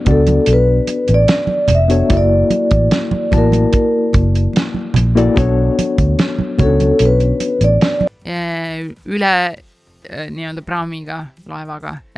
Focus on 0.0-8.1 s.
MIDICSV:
0, 0, Header, 1, 6, 480
1, 0, Start_track
1, 0, Tempo, 814111
1, 1244, Time_signature, 4, 2, 24, 8
1, 4763, End_track
2, 0, Start_track
2, 0, Title_t, "Vibraphone"
2, 0, Program_c, 0, 11
2, 65, Note_on_c, 0, 69, 66
2, 301, Note_off_c, 0, 69, 0
2, 313, Note_on_c, 0, 71, 84
2, 669, Note_off_c, 0, 71, 0
2, 675, Note_on_c, 0, 74, 82
2, 1030, Note_off_c, 0, 74, 0
2, 1031, Note_on_c, 0, 76, 74
2, 1264, Note_off_c, 0, 76, 0
2, 1279, Note_on_c, 0, 74, 82
2, 1991, Note_on_c, 0, 70, 67
2, 2003, Note_off_c, 0, 74, 0
2, 2434, Note_off_c, 0, 70, 0
2, 3905, Note_on_c, 0, 69, 71
2, 4142, Note_off_c, 0, 69, 0
2, 4159, Note_on_c, 0, 71, 74
2, 4479, Note_off_c, 0, 71, 0
2, 4506, Note_on_c, 0, 74, 78
2, 4763, Note_off_c, 0, 74, 0
2, 4763, End_track
3, 0, Start_track
3, 0, Title_t, "Reed electric piano"
3, 0, Program_c, 1, 4
3, 0, Control_c, 1, 64, 127
3, 0, Note_on_c, 1, 59, 77
3, 0, Note_on_c, 1, 62, 62
3, 0, Note_on_c, 1, 66, 70
3, 0, Note_on_c, 1, 69, 66
3, 0, Note_on_c, 1, 74, 74
3, 31, Note_off_c, 1, 59, 0
3, 31, Note_on_c, 1, 59, 62
3, 39, Note_off_c, 1, 62, 0
3, 39, Note_on_c, 1, 62, 57
3, 42, Note_off_c, 1, 66, 0
3, 42, Note_on_c, 1, 66, 58
3, 45, Note_off_c, 1, 69, 0
3, 45, Note_on_c, 1, 69, 64
3, 48, Note_off_c, 1, 74, 0
3, 48, Note_on_c, 1, 74, 62
3, 794, Note_off_c, 1, 59, 0
3, 798, Note_off_c, 1, 62, 0
3, 800, Note_off_c, 1, 66, 0
3, 801, Note_off_c, 1, 69, 0
3, 803, Note_off_c, 1, 74, 0
3, 1109, Note_on_c, 1, 59, 63
3, 1114, Note_on_c, 1, 62, 54
3, 1118, Note_on_c, 1, 66, 52
3, 1123, Note_on_c, 1, 69, 61
3, 1127, Note_on_c, 1, 73, 62
3, 1211, Note_off_c, 1, 59, 0
3, 1214, Note_off_c, 1, 62, 0
3, 1216, Note_off_c, 1, 66, 0
3, 1218, Note_off_c, 1, 69, 0
3, 1220, Note_off_c, 1, 73, 0
3, 1231, Note_on_c, 1, 58, 64
3, 1234, Note_on_c, 1, 64, 54
3, 1238, Note_on_c, 1, 66, 58
3, 1246, Note_on_c, 1, 69, 58
3, 1249, Note_on_c, 1, 74, 69
3, 1252, Control_c, 1, 64, 0
3, 1340, Control_c, 1, 64, 127
3, 1806, Note_off_c, 1, 58, 0
3, 1807, Note_off_c, 1, 64, 0
3, 1809, Note_off_c, 1, 66, 0
3, 1813, Note_off_c, 1, 69, 0
3, 1814, Note_off_c, 1, 74, 0
3, 1954, Note_on_c, 1, 58, 65
3, 1959, Note_on_c, 1, 64, 52
3, 1963, Note_on_c, 1, 66, 64
3, 1964, Note_on_c, 1, 81, 61
3, 1969, Note_on_c, 1, 74, 70
3, 2717, Note_off_c, 1, 58, 0
3, 2719, Note_off_c, 1, 64, 0
3, 2721, Note_off_c, 1, 66, 0
3, 2722, Note_off_c, 1, 81, 0
3, 2724, Note_off_c, 1, 74, 0
3, 3036, Note_on_c, 1, 58, 81
3, 3038, Note_on_c, 1, 64, 62
3, 3042, Note_on_c, 1, 66, 72
3, 3047, Note_on_c, 1, 69, 76
3, 3050, Note_on_c, 1, 74, 92
3, 3135, Note_off_c, 1, 58, 0
3, 3136, Note_off_c, 1, 64, 0
3, 3138, Note_off_c, 1, 66, 0
3, 3141, Note_off_c, 1, 69, 0
3, 3142, Note_off_c, 1, 74, 0
3, 3153, Note_on_c, 1, 59, 78
3, 3157, Note_on_c, 1, 62, 74
3, 3161, Note_on_c, 1, 66, 69
3, 3166, Note_on_c, 1, 69, 65
3, 3168, Note_on_c, 1, 73, 94
3, 3173, Control_c, 1, 64, 0
3, 3271, Control_c, 1, 64, 127
3, 3727, Note_off_c, 1, 59, 0
3, 3729, Note_off_c, 1, 62, 0
3, 3731, Note_off_c, 1, 66, 0
3, 3734, Note_off_c, 1, 69, 0
3, 3735, Note_off_c, 1, 73, 0
3, 3875, Note_on_c, 1, 59, 58
3, 3879, Note_on_c, 1, 61, 52
3, 3883, Note_on_c, 1, 66, 66
3, 3888, Note_on_c, 1, 69, 52
3, 3891, Note_on_c, 1, 73, 80
3, 3919, Note_on_c, 1, 62, 56
3, 3921, Note_off_c, 1, 61, 0
3, 4638, Note_off_c, 1, 59, 0
3, 4642, Note_off_c, 1, 66, 0
3, 4644, Note_off_c, 1, 69, 0
3, 4646, Note_off_c, 1, 73, 0
3, 4660, Note_off_c, 1, 62, 0
3, 4763, End_track
4, 0, Start_track
4, 0, Title_t, "Fingered electric bass"
4, 0, Program_c, 2, 33
4, 38, Note_on_c, 2, 37, 81
4, 225, Note_off_c, 2, 37, 0
4, 279, Note_on_c, 2, 35, 73
4, 466, Note_off_c, 2, 35, 0
4, 643, Note_on_c, 2, 33, 93
4, 736, Note_off_c, 2, 33, 0
4, 1001, Note_on_c, 2, 29, 77
4, 1187, Note_off_c, 2, 29, 0
4, 1242, Note_on_c, 2, 30, 86
4, 1427, Note_off_c, 2, 30, 0
4, 1602, Note_on_c, 2, 33, 75
4, 1695, Note_off_c, 2, 33, 0
4, 1962, Note_on_c, 2, 33, 86
4, 2147, Note_off_c, 2, 33, 0
4, 2444, Note_on_c, 2, 30, 82
4, 2629, Note_off_c, 2, 30, 0
4, 2926, Note_on_c, 2, 34, 76
4, 3110, Note_off_c, 2, 34, 0
4, 3167, Note_on_c, 2, 35, 100
4, 3351, Note_off_c, 2, 35, 0
4, 3527, Note_on_c, 2, 38, 82
4, 3619, Note_off_c, 2, 38, 0
4, 3887, Note_on_c, 2, 37, 78
4, 4071, Note_off_c, 2, 37, 0
4, 4127, Note_on_c, 2, 35, 70
4, 4311, Note_off_c, 2, 35, 0
4, 4487, Note_on_c, 2, 33, 87
4, 4579, Note_off_c, 2, 33, 0
4, 4763, End_track
5, 0, Start_track
5, 0, Title_t, "Muted fingered electric bass strokes"
5, 1846, Note_on_c, 9, 29, 37
5, 1905, Note_off_c, 9, 29, 0
5, 3769, Note_on_c, 9, 29, 42
5, 3828, Note_off_c, 9, 29, 0
5, 4763, End_track
6, 0, Start_track
6, 0, Title_t, "Drums"
6, 36, Note_on_c, 9, 42, 54
6, 40, Note_on_c, 9, 36, 82
6, 40, Note_on_c, 9, 64, 58
6, 95, Note_off_c, 9, 42, 0
6, 99, Note_off_c, 9, 36, 0
6, 99, Note_off_c, 9, 64, 0
6, 158, Note_on_c, 9, 42, 41
6, 164, Note_on_c, 9, 63, 64
6, 217, Note_off_c, 9, 42, 0
6, 223, Note_off_c, 9, 63, 0
6, 274, Note_on_c, 9, 42, 73
6, 333, Note_off_c, 9, 42, 0
6, 516, Note_on_c, 9, 42, 58
6, 516, Note_on_c, 9, 62, 28
6, 575, Note_off_c, 9, 42, 0
6, 575, Note_off_c, 9, 62, 0
6, 636, Note_on_c, 9, 42, 37
6, 695, Note_off_c, 9, 42, 0
6, 754, Note_on_c, 9, 62, 23
6, 757, Note_on_c, 9, 42, 83
6, 763, Note_on_c, 9, 38, 97
6, 813, Note_off_c, 9, 62, 0
6, 816, Note_off_c, 9, 42, 0
6, 822, Note_off_c, 9, 38, 0
6, 869, Note_on_c, 9, 63, 52
6, 928, Note_off_c, 9, 63, 0
6, 990, Note_on_c, 9, 62, 32
6, 990, Note_on_c, 9, 64, 68
6, 994, Note_on_c, 9, 42, 72
6, 1049, Note_off_c, 9, 62, 0
6, 1049, Note_off_c, 9, 64, 0
6, 1053, Note_off_c, 9, 42, 0
6, 1119, Note_on_c, 9, 42, 48
6, 1178, Note_off_c, 9, 42, 0
6, 1237, Note_on_c, 9, 42, 92
6, 1240, Note_on_c, 9, 36, 87
6, 1296, Note_off_c, 9, 42, 0
6, 1299, Note_off_c, 9, 36, 0
6, 1477, Note_on_c, 9, 62, 24
6, 1477, Note_on_c, 9, 63, 54
6, 1478, Note_on_c, 9, 42, 61
6, 1536, Note_off_c, 9, 62, 0
6, 1536, Note_off_c, 9, 63, 0
6, 1537, Note_off_c, 9, 42, 0
6, 1597, Note_on_c, 9, 42, 47
6, 1602, Note_on_c, 9, 36, 73
6, 1656, Note_off_c, 9, 42, 0
6, 1661, Note_off_c, 9, 36, 0
6, 1718, Note_on_c, 9, 42, 72
6, 1719, Note_on_c, 9, 62, 28
6, 1719, Note_on_c, 9, 63, 40
6, 1723, Note_on_c, 9, 38, 91
6, 1777, Note_off_c, 9, 42, 0
6, 1778, Note_off_c, 9, 62, 0
6, 1778, Note_off_c, 9, 63, 0
6, 1781, Note_off_c, 9, 38, 0
6, 1836, Note_on_c, 9, 63, 67
6, 1895, Note_off_c, 9, 63, 0
6, 1955, Note_on_c, 9, 64, 55
6, 1962, Note_on_c, 9, 36, 81
6, 1962, Note_on_c, 9, 42, 65
6, 2014, Note_off_c, 9, 64, 0
6, 2021, Note_off_c, 9, 36, 0
6, 2021, Note_off_c, 9, 42, 0
6, 2076, Note_on_c, 9, 63, 61
6, 2083, Note_on_c, 9, 42, 45
6, 2135, Note_off_c, 9, 63, 0
6, 2142, Note_off_c, 9, 42, 0
6, 2195, Note_on_c, 9, 62, 24
6, 2197, Note_on_c, 9, 42, 69
6, 2203, Note_on_c, 9, 36, 64
6, 2254, Note_off_c, 9, 62, 0
6, 2256, Note_off_c, 9, 42, 0
6, 2262, Note_off_c, 9, 36, 0
6, 2436, Note_on_c, 9, 62, 30
6, 2441, Note_on_c, 9, 42, 64
6, 2443, Note_on_c, 9, 36, 75
6, 2495, Note_off_c, 9, 62, 0
6, 2500, Note_off_c, 9, 42, 0
6, 2502, Note_off_c, 9, 36, 0
6, 2566, Note_on_c, 9, 42, 40
6, 2625, Note_off_c, 9, 42, 0
6, 2672, Note_on_c, 9, 62, 23
6, 2688, Note_on_c, 9, 42, 72
6, 2693, Note_on_c, 9, 38, 105
6, 2731, Note_off_c, 9, 62, 0
6, 2746, Note_off_c, 9, 42, 0
6, 2752, Note_off_c, 9, 38, 0
6, 2796, Note_on_c, 9, 63, 50
6, 2855, Note_off_c, 9, 63, 0
6, 2912, Note_on_c, 9, 62, 30
6, 2912, Note_on_c, 9, 64, 69
6, 2925, Note_on_c, 9, 42, 73
6, 2971, Note_off_c, 9, 62, 0
6, 2971, Note_off_c, 9, 64, 0
6, 2984, Note_off_c, 9, 42, 0
6, 3049, Note_on_c, 9, 42, 44
6, 3108, Note_off_c, 9, 42, 0
6, 3159, Note_on_c, 9, 62, 29
6, 3167, Note_on_c, 9, 36, 86
6, 3167, Note_on_c, 9, 42, 80
6, 3218, Note_off_c, 9, 62, 0
6, 3225, Note_off_c, 9, 36, 0
6, 3226, Note_off_c, 9, 42, 0
6, 3411, Note_on_c, 9, 42, 67
6, 3411, Note_on_c, 9, 62, 25
6, 3411, Note_on_c, 9, 63, 54
6, 3470, Note_off_c, 9, 42, 0
6, 3470, Note_off_c, 9, 62, 0
6, 3470, Note_off_c, 9, 63, 0
6, 3527, Note_on_c, 9, 36, 67
6, 3527, Note_on_c, 9, 42, 52
6, 3586, Note_off_c, 9, 36, 0
6, 3586, Note_off_c, 9, 42, 0
6, 3647, Note_on_c, 9, 42, 72
6, 3647, Note_on_c, 9, 63, 41
6, 3652, Note_on_c, 9, 38, 90
6, 3706, Note_off_c, 9, 42, 0
6, 3706, Note_off_c, 9, 63, 0
6, 3711, Note_off_c, 9, 38, 0
6, 3764, Note_on_c, 9, 63, 59
6, 3823, Note_off_c, 9, 63, 0
6, 3882, Note_on_c, 9, 62, 30
6, 3882, Note_on_c, 9, 64, 57
6, 3886, Note_on_c, 9, 42, 61
6, 3887, Note_on_c, 9, 36, 81
6, 3941, Note_off_c, 9, 62, 0
6, 3941, Note_off_c, 9, 64, 0
6, 3945, Note_off_c, 9, 42, 0
6, 3946, Note_off_c, 9, 36, 0
6, 4009, Note_on_c, 9, 42, 45
6, 4010, Note_on_c, 9, 63, 54
6, 4068, Note_off_c, 9, 42, 0
6, 4069, Note_off_c, 9, 63, 0
6, 4122, Note_on_c, 9, 42, 80
6, 4181, Note_off_c, 9, 42, 0
6, 4246, Note_on_c, 9, 42, 30
6, 4305, Note_off_c, 9, 42, 0
6, 4365, Note_on_c, 9, 42, 62
6, 4366, Note_on_c, 9, 62, 29
6, 4424, Note_off_c, 9, 42, 0
6, 4425, Note_off_c, 9, 62, 0
6, 4487, Note_on_c, 9, 42, 44
6, 4546, Note_off_c, 9, 42, 0
6, 4607, Note_on_c, 9, 42, 82
6, 4613, Note_on_c, 9, 38, 94
6, 4666, Note_off_c, 9, 42, 0
6, 4672, Note_off_c, 9, 38, 0
6, 4721, Note_on_c, 9, 63, 54
6, 4763, Note_off_c, 9, 63, 0
6, 4763, End_track
0, 0, End_of_file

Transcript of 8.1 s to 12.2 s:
äh, üle nii-öelda praamiga, laevaga